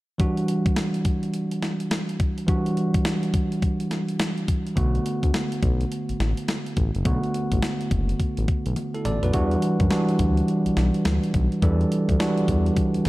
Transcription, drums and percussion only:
0.20 kick loud
0.20 closed hi-hat medium
0.37 closed hi-hat soft
0.48 closed hi-hat medium
0.66 kick medium
0.66 closed hi-hat medium
0.76 snare loud
0.76 closed hi-hat medium
0.94 closed hi-hat medium
1.05 kick medium
1.05 closed hi-hat medium
1.23 closed hi-hat soft
1.34 closed hi-hat medium
1.51 closed hi-hat medium
1.62 snare medium
1.62 closed hi-hat medium
1.80 closed hi-hat medium
1.91 snare loud
1.91 closed hi-hat medium
2.09 closed hi-hat soft
2.20 kick loud
2.20 closed hi-hat medium
2.38 closed hi-hat soft
2.48 kick loud
2.48 closed hi-hat medium
2.66 closed hi-hat soft
2.77 closed hi-hat medium
2.94 kick medium
2.94 closed hi-hat medium
3.05 snare loud
3.05 closed hi-hat medium
3.23 closed hi-hat medium
3.34 kick loud
3.34 closed hi-hat medium
3.52 closed hi-hat soft
3.62 kick medium
3.62 closed hi-hat medium
3.80 closed hi-hat medium
3.91 snare medium
3.91 closed hi-hat medium
4.09 closed hi-hat medium
4.19 snare loud
4.19 closed hi-hat medium
4.38 closed hi-hat soft
4.48 kick loud
4.48 closed hi-hat medium
4.67 closed hi-hat soft
4.77 kick loud
4.77 closed hi-hat medium
4.95 closed hi-hat soft
5.06 closed hi-hat medium
5.23 kick medium
5.23 closed hi-hat medium
5.34 snare loud
5.34 closed hi-hat medium
5.52 closed hi-hat medium
5.63 kick loud
5.63 closed hi-hat medium
5.81 closed hi-hat soft
5.92 closed hi-hat medium
6.09 closed hi-hat medium
6.20 snare medium
6.20 closed hi-hat medium
6.37 closed hi-hat medium
6.48 snare loud
6.48 closed hi-hat medium
6.66 closed hi-hat soft
6.77 kick loud
6.77 closed hi-hat medium
6.95 closed hi-hat soft
7.05 kick loud
7.05 closed hi-hat medium
7.23 closed hi-hat soft
7.34 closed hi-hat medium
7.52 kick medium
7.52 closed hi-hat medium
7.62 snare loud
7.62 closed hi-hat medium
7.81 closed hi-hat medium
7.91 kick medium
7.91 closed hi-hat medium
8.09 closed hi-hat medium
8.20 kick medium
8.20 closed hi-hat medium
8.37 closed hi-hat medium
8.48 kick medium
8.48 closed hi-hat medium
8.66 closed hi-hat medium
8.76 closed hi-hat medium
8.76 high tom medium
8.94 closed hi-hat soft
9.05 closed hi-hat medium
9.05 mid tom medium
9.23 closed hi-hat soft
9.23 floor tom medium
9.33 kick loud
9.33 closed hi-hat medium
9.51 closed hi-hat soft
9.62 closed hi-hat medium
9.80 kick medium
9.80 closed hi-hat medium
9.90 snare loud
9.90 closed hi-hat medium
10.09 closed hi-hat medium
10.19 kick medium
10.19 closed hi-hat medium
10.37 closed hi-hat soft
10.48 closed hi-hat medium
10.66 closed hi-hat medium
10.77 snare medium
10.77 closed hi-hat medium
10.94 closed hi-hat medium
11.05 snare loud
11.05 closed hi-hat medium
11.24 closed hi-hat soft
11.34 kick loud
11.34 closed hi-hat medium
11.52 closed hi-hat soft
11.62 kick loud
11.62 closed hi-hat medium
11.81 closed hi-hat soft
11.92 closed hi-hat medium
12.09 kick medium
12.09 closed hi-hat medium
12.20 snare loud
12.20 closed hi-hat medium
12.38 closed hi-hat medium
12.48 kick medium
12.48 closed hi-hat medium
12.66 closed hi-hat soft
12.77 kick medium
12.77 closed hi-hat medium
12.94 closed hi-hat medium
13.05 snare medium
13.05 closed hi-hat medium

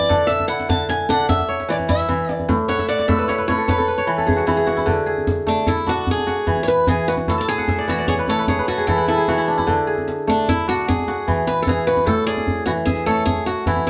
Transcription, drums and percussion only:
0.00 djembe tone medium
0.10 djembe slap soft
0.10 djembe bass medium
0.30 djembe slap medium
0.40 djembe slap soft
0.40 djembe tone medium
0.60 djembe slap medium
0.69 djembe tone medium
0.69 djembe bass medium
0.89 djembe slap medium
0.99 djembe slap soft
1.09 djembe tone medium
1.20 djembe slap soft
1.29 djembe slap medium
1.29 djembe bass medium
1.39 djembe tone medium
1.60 djembe slap medium
1.79 djembe tone medium
1.89 djembe slap soft
1.89 djembe bass medium
1.99 djembe slap medium
2.09 djembe tone medium
2.19 djembe slap soft
2.29 djembe slap medium
2.39 djembe tone medium
2.49 djembe bass medium
2.68 djembe slap medium
2.78 djembe slap soft
2.78 djembe tone medium
2.99 djembe slap medium
3.09 djembe tone medium
3.09 djembe bass medium
3.29 djembe slap medium
3.49 djembe tone medium
3.68 djembe slap medium
3.68 djembe bass medium
3.79 djembe tone medium
3.98 djembe slap soft
4.08 djembe slap soft
4.18 djembe tone soft
4.28 djembe bass medium
4.38 djembe slap medium
4.48 djembe tone medium
4.68 djembe slap medium
4.78 djembe tone medium
4.87 djembe slap soft
4.87 djembe bass medium
5.18 djembe tone soft
5.27 djembe slap medium
5.27 djembe bass medium
5.47 djembe tone medium
5.67 djembe bass medium
5.77 djembe slap soft
5.87 djembe tone medium
5.97 djembe slap soft
6.07 djembe bass medium
6.18 djembe tone medium
6.28 djembe slap medium
6.47 djembe slap soft
6.47 djembe bass medium
6.57 djembe tone soft
6.67 djembe slap medium
6.87 djembe tone medium
6.87 djembe bass medium
7.08 djembe slap soft
7.17 djembe slap medium
7.17 djembe tone soft
7.28 djembe slap soft
7.28 djembe bass medium
7.58 djembe tone soft
7.68 djembe slap medium
7.68 djembe bass medium
7.88 djembe tone medium
8.08 djembe bass medium
8.18 djembe slap soft
8.27 djembe tone medium
8.38 djembe slap soft
8.48 djembe bass medium
8.58 djembe tone medium
8.68 djembe slap medium
8.88 djembe slap soft
8.88 djembe bass medium
9.08 djembe slap medium
9.28 djembe tone medium
9.48 djembe slap soft
9.58 djembe slap soft
9.58 djembe tone medium
9.68 djembe slap soft
9.68 djembe bass medium
9.98 djembe tone soft
10.08 djembe slap medium
10.28 djembe tone medium
10.49 djembe bass medium
10.58 djembe slap soft
10.69 djembe tone medium
10.79 djembe slap soft
10.89 djembe bass medium
10.99 djembe tone medium
11.08 djembe slap medium
11.28 djembe slap soft
11.28 djembe bass medium
11.47 djembe slap medium
11.67 djembe tone medium
11.67 djembe bass medium
11.87 djembe slap soft
11.97 djembe slap soft
11.97 djembe tone medium
12.07 djembe slap soft
12.07 djembe bass medium
12.17 djembe slap soft
12.37 djembe slap soft
12.37 djembe tone soft
12.47 djembe bass medium
12.57 djembe slap soft
12.66 djembe slap soft
12.66 djembe tone medium
12.76 djembe slap soft
12.87 djembe bass medium
12.96 djembe slap medium
13.07 djembe tone medium
13.27 djembe bass medium
13.37 djembe tone soft
13.46 djembe slap medium
13.66 djembe slap soft
13.66 djembe bass medium
13.76 djembe tone soft
13.87 djembe slap medium

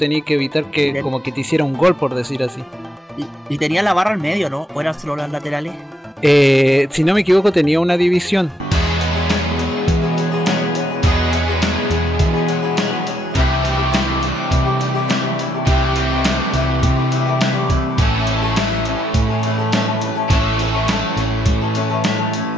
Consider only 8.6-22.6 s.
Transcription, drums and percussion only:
8.72 kick loud
8.72 closed hi-hat medium
8.72 crash medium
9.01 closed hi-hat medium
9.29 snare loud
9.29 closed hi-hat medium
9.59 closed hi-hat medium
9.88 kick medium
9.88 closed hi-hat medium
10.18 closed hi-hat medium
10.46 snare loud
10.46 closed hi-hat medium
10.75 closed hi-hat medium
11.03 kick medium
11.03 closed hi-hat medium
11.33 closed hi-hat medium
11.62 snare loud
11.62 closed hi-hat medium
11.91 closed hi-hat medium
12.19 kick medium
12.19 closed hi-hat medium
12.48 closed hi-hat medium
12.77 snare loud
12.77 closed hi-hat medium
13.07 closed hi-hat medium
13.35 kick medium
13.35 closed hi-hat medium
13.65 closed hi-hat medium
13.94 snare loud
13.94 closed hi-hat medium
14.23 closed hi-hat medium
14.51 kick medium
14.51 closed hi-hat medium
14.81 closed hi-hat medium
15.10 snare loud
15.10 closed hi-hat medium
15.39 closed hi-hat medium
15.67 kick medium
15.67 closed hi-hat medium
15.96 closed hi-hat medium
16.24 snare loud
16.24 closed hi-hat medium
16.54 closed hi-hat medium
16.83 kick medium
16.83 closed hi-hat medium
17.12 closed hi-hat medium
17.41 snare loud
17.41 closed hi-hat medium
17.70 kick medium
17.70 closed hi-hat medium
17.98 kick loud
17.98 closed hi-hat medium
18.27 closed hi-hat medium
18.56 snare loud
18.56 closed hi-hat medium
18.85 closed hi-hat medium
19.14 kick medium
19.14 closed hi-hat medium
19.43 closed hi-hat soft
19.72 snare loud
19.72 closed hi-hat medium
20.01 closed hi-hat medium
20.30 kick loud
20.30 closed hi-hat medium
20.59 closed hi-hat medium
20.88 snare loud
20.88 closed hi-hat medium
21.17 closed hi-hat medium
21.46 kick medium
21.46 closed hi-hat medium
21.75 closed hi-hat medium
22.04 snare loud
22.04 closed hi-hat medium
22.33 closed hi-hat medium

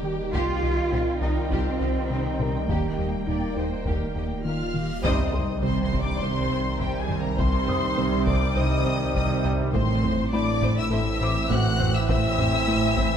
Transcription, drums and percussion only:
0.34 taiko medium
0.92 taiko mid medium
1.51 taiko medium
2.40 taiko mid soft
2.69 taiko medium
3.28 taiko mid soft
3.86 taiko medium
4.75 taiko mid soft
5.04 taiko medium
5.34 taiko low-mid soft
5.93 taiko medium
6.81 taiko medium
7.10 taiko low-mid medium
7.39 taiko medium
7.69 taiko low-mid soft
8.27 taiko medium
9.15 taiko medium
9.45 taiko low-mid medium
9.74 taiko loud
10.03 taiko low-mid medium
10.62 taiko medium
11.51 taiko medium
11.80 taiko low-mid medium
12.09 taiko loud
12.38 taiko low-mid medium
12.97 taiko medium

